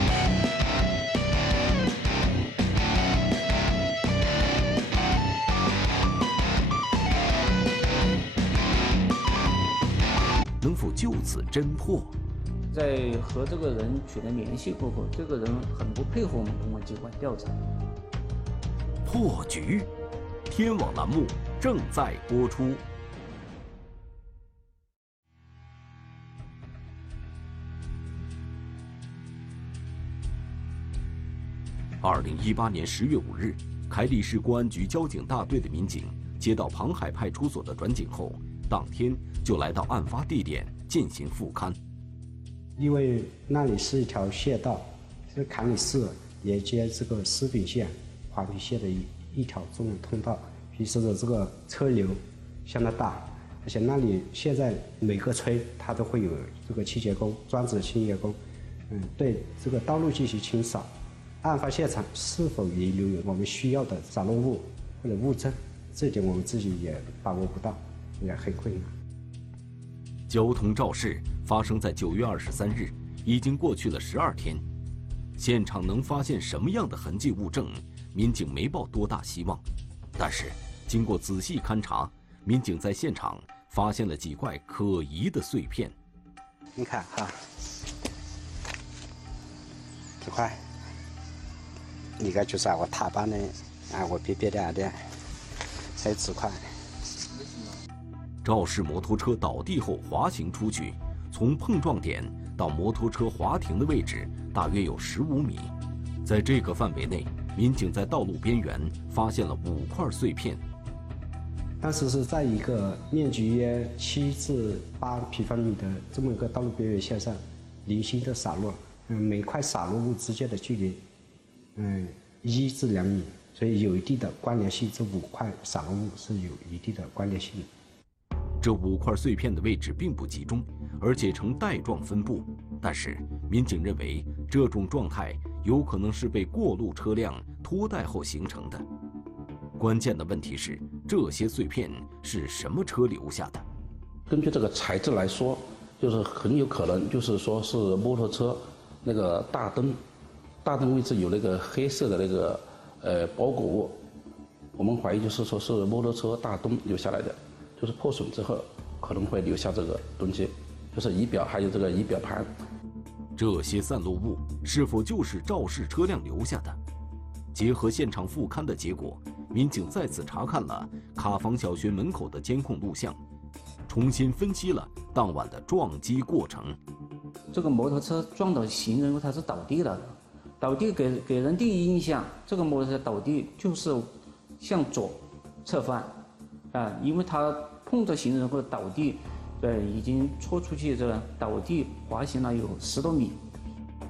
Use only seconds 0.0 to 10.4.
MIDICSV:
0, 0, Header, 1, 5, 480
1, 0, Start_track
1, 0, Tempo, 361228
1, 98, Time_signature, 4, 2, 24, 8
1, 13875, End_track
2, 0, Start_track
2, 0, Title_t, "Lead electric guitar"
2, 0, Program_c, 0, 29
2, 133, Note_on_c, 0, 78, 99
2, 365, Note_off_c, 0, 78, 0
2, 365, Note_on_c, 0, 76, 84
2, 1050, Note_off_c, 0, 76, 0
2, 1081, Note_on_c, 0, 76, 96
2, 1535, Note_off_c, 0, 76, 0
2, 1544, Note_on_c, 0, 74, 100
2, 2471, Note_off_c, 0, 74, 0
2, 3958, Note_on_c, 0, 78, 97
2, 4180, Note_off_c, 0, 78, 0
2, 4196, Note_on_c, 0, 76, 90
2, 4885, Note_off_c, 0, 76, 0
2, 4925, Note_on_c, 0, 76, 98
2, 5376, Note_off_c, 0, 76, 0
2, 5429, Note_on_c, 0, 74, 105
2, 6335, Note_off_c, 0, 74, 0
2, 6606, Note_on_c, 0, 78, 103
2, 6870, Note_off_c, 0, 78, 0
2, 6870, Note_on_c, 0, 81, 108
2, 7310, Note_off_c, 0, 81, 0
2, 7324, Note_on_c, 0, 86, 83
2, 7544, Note_off_c, 0, 86, 0
2, 8019, Note_on_c, 0, 86, 89
2, 8251, Note_off_c, 0, 86, 0
2, 8270, Note_on_c, 0, 83, 106
2, 8497, Note_off_c, 0, 83, 0
2, 8917, Note_on_c, 0, 86, 99
2, 9078, Note_off_c, 0, 86, 0
2, 9078, Note_on_c, 0, 83, 96
2, 9223, Note_off_c, 0, 83, 0
2, 9243, Note_on_c, 0, 81, 98
2, 9381, Note_off_c, 0, 81, 0
2, 9381, Note_on_c, 0, 78, 100
2, 9518, Note_off_c, 0, 78, 0
2, 9518, Note_on_c, 0, 77, 102
2, 9698, Note_off_c, 0, 77, 0
2, 9698, Note_on_c, 0, 76, 102
2, 9853, Note_off_c, 0, 76, 0
2, 9871, Note_on_c, 0, 71, 108
2, 10797, Note_off_c, 0, 71, 0
2, 12104, Note_on_c, 0, 86, 97
2, 12285, Note_off_c, 0, 86, 0
2, 12285, Note_on_c, 0, 83, 106
2, 12434, Note_off_c, 0, 83, 0
2, 12434, Note_on_c, 0, 86, 94
2, 12580, Note_off_c, 0, 86, 0
2, 12585, Note_on_c, 0, 83, 119
2, 13048, Note_off_c, 0, 83, 0
2, 13525, Note_on_c, 0, 86, 113
2, 13687, Note_off_c, 0, 86, 0
2, 13695, Note_on_c, 0, 81, 100
2, 13844, Note_off_c, 0, 81, 0
2, 13875, End_track
3, 0, Start_track
3, 0, Title_t, "Distorted electric guitar"
3, 0, Program_c, 1, 30
3, 76, Note_on_c, 1, 35, 93
3, 88, Note_on_c, 1, 42, 95
3, 90, Note_on_c, 1, 47, 103
3, 307, Note_off_c, 1, 42, 0
3, 319, Note_off_c, 1, 35, 0
3, 323, Note_on_c, 1, 42, 73
3, 327, Note_off_c, 1, 47, 0
3, 333, Note_on_c, 1, 35, 61
3, 522, Note_off_c, 1, 42, 0
3, 527, Note_off_c, 1, 35, 0
3, 790, Note_on_c, 1, 36, 86
3, 806, Note_on_c, 1, 43, 99
3, 807, Note_on_c, 1, 48, 107
3, 1023, Note_off_c, 1, 36, 0
3, 1028, Note_on_c, 1, 35, 68
3, 1031, Note_off_c, 1, 43, 0
3, 1036, Note_on_c, 1, 42, 69
3, 1045, Note_off_c, 1, 48, 0
3, 1234, Note_off_c, 1, 35, 0
3, 1239, Note_off_c, 1, 42, 0
3, 1527, Note_on_c, 1, 35, 67
3, 1533, Note_on_c, 1, 42, 69
3, 1724, Note_off_c, 1, 35, 0
3, 1727, Note_off_c, 1, 42, 0
3, 1783, Note_on_c, 1, 38, 98
3, 1787, Note_on_c, 1, 45, 89
3, 1791, Note_on_c, 1, 50, 93
3, 2012, Note_off_c, 1, 38, 0
3, 2015, Note_off_c, 1, 45, 0
3, 2017, Note_off_c, 1, 50, 0
3, 2033, Note_on_c, 1, 35, 99
3, 2033, Note_on_c, 1, 42, 94
3, 2042, Note_on_c, 1, 47, 103
3, 2246, Note_off_c, 1, 35, 0
3, 2253, Note_off_c, 1, 42, 0
3, 2262, Note_off_c, 1, 47, 0
3, 2262, Note_on_c, 1, 35, 66
3, 2269, Note_on_c, 1, 42, 72
3, 2451, Note_off_c, 1, 35, 0
3, 2455, Note_off_c, 1, 42, 0
3, 2744, Note_on_c, 1, 43, 101
3, 2747, Note_on_c, 1, 36, 96
3, 2755, Note_on_c, 1, 48, 101
3, 2960, Note_off_c, 1, 36, 0
3, 2965, Note_off_c, 1, 43, 0
3, 2965, Note_on_c, 1, 35, 63
3, 2970, Note_on_c, 1, 42, 72
3, 2978, Note_off_c, 1, 48, 0
3, 3163, Note_off_c, 1, 35, 0
3, 3165, Note_off_c, 1, 42, 0
3, 3456, Note_on_c, 1, 35, 70
3, 3463, Note_on_c, 1, 42, 80
3, 3648, Note_off_c, 1, 35, 0
3, 3652, Note_off_c, 1, 42, 0
3, 3701, Note_on_c, 1, 38, 91
3, 3706, Note_on_c, 1, 45, 100
3, 3713, Note_on_c, 1, 50, 97
3, 3928, Note_off_c, 1, 38, 0
3, 3933, Note_on_c, 1, 35, 89
3, 3934, Note_off_c, 1, 45, 0
3, 3937, Note_off_c, 1, 50, 0
3, 3940, Note_on_c, 1, 42, 111
3, 3944, Note_on_c, 1, 47, 112
3, 4160, Note_off_c, 1, 35, 0
3, 4160, Note_off_c, 1, 42, 0
3, 4173, Note_off_c, 1, 47, 0
3, 4176, Note_on_c, 1, 35, 69
3, 4176, Note_on_c, 1, 42, 80
3, 4368, Note_off_c, 1, 35, 0
3, 4368, Note_off_c, 1, 42, 0
3, 4660, Note_on_c, 1, 36, 93
3, 4666, Note_on_c, 1, 43, 110
3, 4670, Note_on_c, 1, 48, 103
3, 4891, Note_off_c, 1, 36, 0
3, 4894, Note_off_c, 1, 43, 0
3, 4896, Note_off_c, 1, 48, 0
3, 4909, Note_on_c, 1, 35, 72
3, 4911, Note_on_c, 1, 42, 80
3, 5095, Note_off_c, 1, 35, 0
3, 5096, Note_off_c, 1, 42, 0
3, 5389, Note_on_c, 1, 35, 65
3, 5393, Note_on_c, 1, 42, 65
3, 5574, Note_off_c, 1, 35, 0
3, 5577, Note_off_c, 1, 42, 0
3, 5619, Note_on_c, 1, 38, 96
3, 5620, Note_on_c, 1, 45, 101
3, 5627, Note_on_c, 1, 50, 100
3, 5850, Note_off_c, 1, 38, 0
3, 5851, Note_off_c, 1, 45, 0
3, 5854, Note_off_c, 1, 50, 0
3, 5865, Note_on_c, 1, 35, 103
3, 5867, Note_on_c, 1, 42, 89
3, 5879, Note_on_c, 1, 47, 102
3, 6078, Note_off_c, 1, 35, 0
3, 6085, Note_off_c, 1, 42, 0
3, 6093, Note_on_c, 1, 35, 64
3, 6100, Note_off_c, 1, 47, 0
3, 6101, Note_on_c, 1, 42, 74
3, 6287, Note_off_c, 1, 35, 0
3, 6290, Note_off_c, 1, 42, 0
3, 6572, Note_on_c, 1, 36, 93
3, 6577, Note_on_c, 1, 48, 105
3, 6584, Note_on_c, 1, 43, 99
3, 6793, Note_off_c, 1, 36, 0
3, 6799, Note_on_c, 1, 35, 63
3, 6810, Note_off_c, 1, 48, 0
3, 6811, Note_off_c, 1, 43, 0
3, 6816, Note_on_c, 1, 42, 81
3, 7000, Note_off_c, 1, 35, 0
3, 7008, Note_off_c, 1, 42, 0
3, 7305, Note_on_c, 1, 42, 91
3, 7310, Note_on_c, 1, 49, 100
3, 7320, Note_on_c, 1, 54, 109
3, 7529, Note_off_c, 1, 42, 0
3, 7532, Note_off_c, 1, 49, 0
3, 7534, Note_on_c, 1, 43, 83
3, 7536, Note_off_c, 1, 54, 0
3, 7537, Note_on_c, 1, 50, 103
3, 7542, Note_on_c, 1, 55, 101
3, 7760, Note_off_c, 1, 43, 0
3, 7765, Note_on_c, 1, 35, 101
3, 7770, Note_off_c, 1, 50, 0
3, 7772, Note_off_c, 1, 55, 0
3, 7784, Note_on_c, 1, 42, 91
3, 7784, Note_on_c, 1, 47, 98
3, 8004, Note_off_c, 1, 35, 0
3, 8013, Note_off_c, 1, 42, 0
3, 8013, Note_off_c, 1, 47, 0
3, 8024, Note_on_c, 1, 35, 65
3, 8036, Note_on_c, 1, 42, 73
3, 8213, Note_off_c, 1, 35, 0
3, 8219, Note_off_c, 1, 42, 0
3, 8503, Note_on_c, 1, 36, 97
3, 8513, Note_on_c, 1, 43, 108
3, 8515, Note_on_c, 1, 48, 104
3, 8733, Note_off_c, 1, 36, 0
3, 8738, Note_off_c, 1, 43, 0
3, 8739, Note_off_c, 1, 48, 0
3, 8744, Note_on_c, 1, 35, 63
3, 8747, Note_on_c, 1, 42, 74
3, 8933, Note_off_c, 1, 35, 0
3, 8935, Note_off_c, 1, 42, 0
3, 9209, Note_on_c, 1, 35, 61
3, 9216, Note_on_c, 1, 42, 76
3, 9405, Note_off_c, 1, 35, 0
3, 9409, Note_off_c, 1, 42, 0
3, 9458, Note_on_c, 1, 38, 88
3, 9474, Note_on_c, 1, 45, 99
3, 9478, Note_on_c, 1, 50, 106
3, 9691, Note_off_c, 1, 38, 0
3, 9699, Note_off_c, 1, 45, 0
3, 9701, Note_off_c, 1, 50, 0
3, 9715, Note_on_c, 1, 35, 99
3, 9715, Note_on_c, 1, 42, 99
3, 9720, Note_on_c, 1, 47, 105
3, 9927, Note_off_c, 1, 35, 0
3, 9934, Note_off_c, 1, 42, 0
3, 9942, Note_off_c, 1, 47, 0
3, 9943, Note_on_c, 1, 35, 62
3, 9950, Note_on_c, 1, 42, 79
3, 10133, Note_off_c, 1, 35, 0
3, 10136, Note_off_c, 1, 42, 0
3, 10411, Note_on_c, 1, 36, 109
3, 10416, Note_on_c, 1, 48, 103
3, 10419, Note_on_c, 1, 43, 108
3, 10644, Note_off_c, 1, 36, 0
3, 10649, Note_on_c, 1, 35, 69
3, 10650, Note_off_c, 1, 48, 0
3, 10652, Note_off_c, 1, 43, 0
3, 10662, Note_on_c, 1, 42, 72
3, 10846, Note_off_c, 1, 35, 0
3, 10853, Note_off_c, 1, 42, 0
3, 11136, Note_on_c, 1, 42, 76
3, 11140, Note_on_c, 1, 35, 67
3, 11330, Note_off_c, 1, 42, 0
3, 11331, Note_off_c, 1, 35, 0
3, 11380, Note_on_c, 1, 38, 93
3, 11380, Note_on_c, 1, 45, 99
3, 11381, Note_on_c, 1, 50, 111
3, 11596, Note_off_c, 1, 38, 0
3, 11601, Note_on_c, 1, 35, 101
3, 11605, Note_off_c, 1, 45, 0
3, 11609, Note_off_c, 1, 50, 0
3, 11611, Note_on_c, 1, 42, 105
3, 11615, Note_on_c, 1, 47, 110
3, 11843, Note_off_c, 1, 35, 0
3, 11848, Note_off_c, 1, 42, 0
3, 11850, Note_off_c, 1, 47, 0
3, 11861, Note_on_c, 1, 35, 64
3, 11862, Note_on_c, 1, 42, 75
3, 12052, Note_off_c, 1, 35, 0
3, 12053, Note_off_c, 1, 42, 0
3, 12321, Note_on_c, 1, 36, 102
3, 12338, Note_on_c, 1, 48, 116
3, 12343, Note_on_c, 1, 43, 109
3, 12564, Note_off_c, 1, 36, 0
3, 12572, Note_off_c, 1, 48, 0
3, 12574, Note_off_c, 1, 43, 0
3, 12599, Note_on_c, 1, 35, 72
3, 12602, Note_on_c, 1, 42, 76
3, 12781, Note_off_c, 1, 35, 0
3, 12783, Note_off_c, 1, 42, 0
3, 13059, Note_on_c, 1, 35, 66
3, 13076, Note_on_c, 1, 42, 75
3, 13252, Note_off_c, 1, 35, 0
3, 13260, Note_off_c, 1, 42, 0
3, 13310, Note_on_c, 1, 38, 85
3, 13315, Note_on_c, 1, 45, 90
3, 13327, Note_on_c, 1, 50, 114
3, 13538, Note_off_c, 1, 38, 0
3, 13540, Note_off_c, 1, 45, 0
3, 13547, Note_off_c, 1, 50, 0
3, 13552, Note_on_c, 1, 35, 99
3, 13554, Note_on_c, 1, 47, 114
3, 13556, Note_on_c, 1, 42, 110
3, 13771, Note_off_c, 1, 35, 0
3, 13773, Note_off_c, 1, 42, 0
3, 13780, Note_off_c, 1, 47, 0
3, 13787, Note_on_c, 1, 35, 74
3, 13789, Note_on_c, 1, 42, 70
3, 13875, Note_off_c, 1, 35, 0
3, 13875, Note_off_c, 1, 42, 0
3, 13875, End_track
4, 0, Start_track
4, 0, Title_t, "Picked electric bass"
4, 0, Program_c, 2, 34
4, 101, Note_on_c, 2, 23, 91
4, 322, Note_off_c, 2, 23, 0
4, 337, Note_on_c, 2, 23, 76
4, 561, Note_off_c, 2, 23, 0
4, 815, Note_on_c, 2, 24, 98
4, 1039, Note_off_c, 2, 24, 0
4, 1052, Note_on_c, 2, 23, 75
4, 1278, Note_off_c, 2, 23, 0
4, 1524, Note_on_c, 2, 23, 76
4, 1753, Note_off_c, 2, 23, 0
4, 1773, Note_on_c, 2, 26, 93
4, 1998, Note_off_c, 2, 26, 0
4, 2005, Note_on_c, 2, 23, 95
4, 2233, Note_off_c, 2, 23, 0
4, 2245, Note_on_c, 2, 23, 79
4, 2473, Note_off_c, 2, 23, 0
4, 2725, Note_on_c, 2, 24, 93
4, 2954, Note_off_c, 2, 24, 0
4, 2965, Note_on_c, 2, 23, 80
4, 3193, Note_off_c, 2, 23, 0
4, 3463, Note_on_c, 2, 23, 80
4, 3673, Note_off_c, 2, 23, 0
4, 3681, Note_on_c, 2, 26, 95
4, 3911, Note_off_c, 2, 26, 0
4, 3931, Note_on_c, 2, 23, 93
4, 4157, Note_off_c, 2, 23, 0
4, 4168, Note_on_c, 2, 23, 81
4, 4395, Note_off_c, 2, 23, 0
4, 4655, Note_on_c, 2, 24, 99
4, 4874, Note_off_c, 2, 24, 0
4, 4882, Note_on_c, 2, 23, 80
4, 5112, Note_off_c, 2, 23, 0
4, 5370, Note_on_c, 2, 23, 82
4, 5596, Note_off_c, 2, 23, 0
4, 5611, Note_on_c, 2, 26, 97
4, 5837, Note_off_c, 2, 26, 0
4, 5854, Note_on_c, 2, 23, 96
4, 6078, Note_off_c, 2, 23, 0
4, 6089, Note_on_c, 2, 23, 85
4, 6316, Note_off_c, 2, 23, 0
4, 6567, Note_on_c, 2, 24, 98
4, 6795, Note_off_c, 2, 24, 0
4, 6811, Note_on_c, 2, 23, 82
4, 7037, Note_off_c, 2, 23, 0
4, 7296, Note_on_c, 2, 30, 93
4, 7520, Note_off_c, 2, 30, 0
4, 7531, Note_on_c, 2, 31, 89
4, 7757, Note_off_c, 2, 31, 0
4, 7768, Note_on_c, 2, 23, 98
4, 7996, Note_off_c, 2, 23, 0
4, 8010, Note_on_c, 2, 23, 81
4, 8236, Note_off_c, 2, 23, 0
4, 8499, Note_on_c, 2, 24, 97
4, 8715, Note_off_c, 2, 24, 0
4, 8723, Note_on_c, 2, 23, 84
4, 8953, Note_off_c, 2, 23, 0
4, 9210, Note_on_c, 2, 23, 88
4, 9437, Note_off_c, 2, 23, 0
4, 9455, Note_on_c, 2, 26, 96
4, 9680, Note_off_c, 2, 26, 0
4, 9687, Note_on_c, 2, 23, 95
4, 9916, Note_off_c, 2, 23, 0
4, 9937, Note_on_c, 2, 23, 83
4, 10161, Note_off_c, 2, 23, 0
4, 10416, Note_on_c, 2, 24, 101
4, 10641, Note_off_c, 2, 24, 0
4, 10656, Note_on_c, 2, 23, 81
4, 10881, Note_off_c, 2, 23, 0
4, 11114, Note_on_c, 2, 23, 84
4, 11349, Note_off_c, 2, 23, 0
4, 11360, Note_on_c, 2, 26, 96
4, 11592, Note_off_c, 2, 26, 0
4, 11610, Note_on_c, 2, 23, 98
4, 11838, Note_off_c, 2, 23, 0
4, 11851, Note_on_c, 2, 23, 82
4, 12078, Note_off_c, 2, 23, 0
4, 12326, Note_on_c, 2, 24, 100
4, 12556, Note_off_c, 2, 24, 0
4, 12572, Note_on_c, 2, 23, 80
4, 12799, Note_off_c, 2, 23, 0
4, 13046, Note_on_c, 2, 23, 82
4, 13276, Note_off_c, 2, 23, 0
4, 13283, Note_on_c, 2, 26, 103
4, 13514, Note_off_c, 2, 26, 0
4, 13526, Note_on_c, 2, 23, 97
4, 13756, Note_off_c, 2, 23, 0
4, 13765, Note_on_c, 2, 23, 79
4, 13875, Note_off_c, 2, 23, 0
4, 13875, End_track
5, 0, Start_track
5, 0, Title_t, "Drums"
5, 103, Note_on_c, 9, 36, 106
5, 111, Note_on_c, 9, 49, 114
5, 111, Note_on_c, 9, 57, 61
5, 236, Note_off_c, 9, 36, 0
5, 244, Note_off_c, 9, 49, 0
5, 244, Note_off_c, 9, 57, 0
5, 344, Note_on_c, 9, 36, 97
5, 477, Note_off_c, 9, 36, 0
5, 580, Note_on_c, 9, 57, 61
5, 584, Note_on_c, 9, 38, 105
5, 713, Note_off_c, 9, 57, 0
5, 717, Note_off_c, 9, 38, 0
5, 819, Note_on_c, 9, 36, 102
5, 951, Note_off_c, 9, 36, 0
5, 1050, Note_on_c, 9, 57, 64
5, 1053, Note_on_c, 9, 36, 91
5, 1183, Note_off_c, 9, 57, 0
5, 1186, Note_off_c, 9, 36, 0
5, 1521, Note_on_c, 9, 57, 65
5, 1525, Note_on_c, 9, 38, 111
5, 1654, Note_off_c, 9, 57, 0
5, 1658, Note_off_c, 9, 38, 0
5, 1769, Note_on_c, 9, 36, 104
5, 1902, Note_off_c, 9, 36, 0
5, 1999, Note_on_c, 9, 57, 68
5, 2009, Note_on_c, 9, 36, 111
5, 2132, Note_off_c, 9, 57, 0
5, 2142, Note_off_c, 9, 36, 0
5, 2247, Note_on_c, 9, 36, 98
5, 2380, Note_off_c, 9, 36, 0
5, 2485, Note_on_c, 9, 57, 67
5, 2489, Note_on_c, 9, 38, 107
5, 2618, Note_off_c, 9, 57, 0
5, 2622, Note_off_c, 9, 38, 0
5, 2727, Note_on_c, 9, 36, 106
5, 2860, Note_off_c, 9, 36, 0
5, 2960, Note_on_c, 9, 57, 63
5, 2967, Note_on_c, 9, 36, 94
5, 3093, Note_off_c, 9, 57, 0
5, 3100, Note_off_c, 9, 36, 0
5, 3440, Note_on_c, 9, 57, 63
5, 3444, Note_on_c, 9, 38, 114
5, 3573, Note_off_c, 9, 57, 0
5, 3577, Note_off_c, 9, 38, 0
5, 3687, Note_on_c, 9, 36, 109
5, 3820, Note_off_c, 9, 36, 0
5, 3928, Note_on_c, 9, 36, 108
5, 3932, Note_on_c, 9, 57, 61
5, 4061, Note_off_c, 9, 36, 0
5, 4065, Note_off_c, 9, 57, 0
5, 4170, Note_on_c, 9, 36, 95
5, 4303, Note_off_c, 9, 36, 0
5, 4403, Note_on_c, 9, 57, 57
5, 4407, Note_on_c, 9, 38, 114
5, 4536, Note_off_c, 9, 57, 0
5, 4540, Note_off_c, 9, 38, 0
5, 4650, Note_on_c, 9, 36, 101
5, 4782, Note_off_c, 9, 36, 0
5, 4886, Note_on_c, 9, 57, 61
5, 4889, Note_on_c, 9, 36, 93
5, 5019, Note_off_c, 9, 57, 0
5, 5022, Note_off_c, 9, 36, 0
5, 5365, Note_on_c, 9, 57, 62
5, 5369, Note_on_c, 9, 38, 116
5, 5498, Note_off_c, 9, 57, 0
5, 5502, Note_off_c, 9, 38, 0
5, 5613, Note_on_c, 9, 36, 107
5, 5745, Note_off_c, 9, 36, 0
5, 5853, Note_on_c, 9, 36, 108
5, 5854, Note_on_c, 9, 57, 68
5, 5986, Note_off_c, 9, 36, 0
5, 5987, Note_off_c, 9, 57, 0
5, 6093, Note_on_c, 9, 36, 99
5, 6226, Note_off_c, 9, 36, 0
5, 6335, Note_on_c, 9, 57, 63
5, 6339, Note_on_c, 9, 38, 106
5, 6468, Note_off_c, 9, 57, 0
5, 6472, Note_off_c, 9, 38, 0
5, 6571, Note_on_c, 9, 36, 109
5, 6704, Note_off_c, 9, 36, 0
5, 6803, Note_on_c, 9, 57, 66
5, 6809, Note_on_c, 9, 36, 88
5, 6936, Note_off_c, 9, 57, 0
5, 6942, Note_off_c, 9, 36, 0
5, 7291, Note_on_c, 9, 36, 69
5, 7424, Note_off_c, 9, 36, 0
5, 7533, Note_on_c, 9, 38, 91
5, 7666, Note_off_c, 9, 38, 0
5, 7769, Note_on_c, 9, 36, 102
5, 7774, Note_on_c, 9, 57, 63
5, 7902, Note_off_c, 9, 36, 0
5, 7907, Note_off_c, 9, 57, 0
5, 8011, Note_on_c, 9, 36, 96
5, 8144, Note_off_c, 9, 36, 0
5, 8251, Note_on_c, 9, 57, 59
5, 8255, Note_on_c, 9, 38, 114
5, 8384, Note_off_c, 9, 57, 0
5, 8388, Note_off_c, 9, 38, 0
5, 8494, Note_on_c, 9, 36, 108
5, 8627, Note_off_c, 9, 36, 0
5, 8734, Note_on_c, 9, 36, 95
5, 8739, Note_on_c, 9, 57, 61
5, 8866, Note_off_c, 9, 36, 0
5, 8872, Note_off_c, 9, 57, 0
5, 9203, Note_on_c, 9, 57, 65
5, 9207, Note_on_c, 9, 38, 118
5, 9335, Note_off_c, 9, 57, 0
5, 9339, Note_off_c, 9, 38, 0
5, 9455, Note_on_c, 9, 36, 109
5, 9587, Note_off_c, 9, 36, 0
5, 9697, Note_on_c, 9, 36, 113
5, 9697, Note_on_c, 9, 57, 67
5, 9830, Note_off_c, 9, 36, 0
5, 9830, Note_off_c, 9, 57, 0
5, 9934, Note_on_c, 9, 36, 99
5, 10067, Note_off_c, 9, 36, 0
5, 10176, Note_on_c, 9, 57, 65
5, 10180, Note_on_c, 9, 38, 115
5, 10308, Note_off_c, 9, 57, 0
5, 10312, Note_off_c, 9, 38, 0
5, 10416, Note_on_c, 9, 36, 115
5, 10549, Note_off_c, 9, 36, 0
5, 10653, Note_on_c, 9, 36, 88
5, 10658, Note_on_c, 9, 57, 71
5, 10786, Note_off_c, 9, 36, 0
5, 10791, Note_off_c, 9, 57, 0
5, 11130, Note_on_c, 9, 57, 70
5, 11133, Note_on_c, 9, 38, 118
5, 11262, Note_off_c, 9, 57, 0
5, 11266, Note_off_c, 9, 38, 0
5, 11366, Note_on_c, 9, 36, 108
5, 11499, Note_off_c, 9, 36, 0
5, 11605, Note_on_c, 9, 36, 112
5, 11605, Note_on_c, 9, 57, 65
5, 11738, Note_off_c, 9, 36, 0
5, 11738, Note_off_c, 9, 57, 0
5, 11846, Note_on_c, 9, 36, 98
5, 11978, Note_off_c, 9, 36, 0
5, 12088, Note_on_c, 9, 57, 62
5, 12092, Note_on_c, 9, 38, 117
5, 12221, Note_off_c, 9, 57, 0
5, 12225, Note_off_c, 9, 38, 0
5, 12326, Note_on_c, 9, 36, 108
5, 12459, Note_off_c, 9, 36, 0
5, 12567, Note_on_c, 9, 36, 95
5, 12572, Note_on_c, 9, 57, 62
5, 12700, Note_off_c, 9, 36, 0
5, 12705, Note_off_c, 9, 57, 0
5, 13053, Note_on_c, 9, 57, 65
5, 13057, Note_on_c, 9, 38, 117
5, 13186, Note_off_c, 9, 57, 0
5, 13190, Note_off_c, 9, 38, 0
5, 13288, Note_on_c, 9, 36, 108
5, 13421, Note_off_c, 9, 36, 0
5, 13526, Note_on_c, 9, 36, 108
5, 13532, Note_on_c, 9, 57, 65
5, 13659, Note_off_c, 9, 36, 0
5, 13665, Note_off_c, 9, 57, 0
5, 13764, Note_on_c, 9, 36, 101
5, 13875, Note_off_c, 9, 36, 0
5, 13875, End_track
0, 0, End_of_file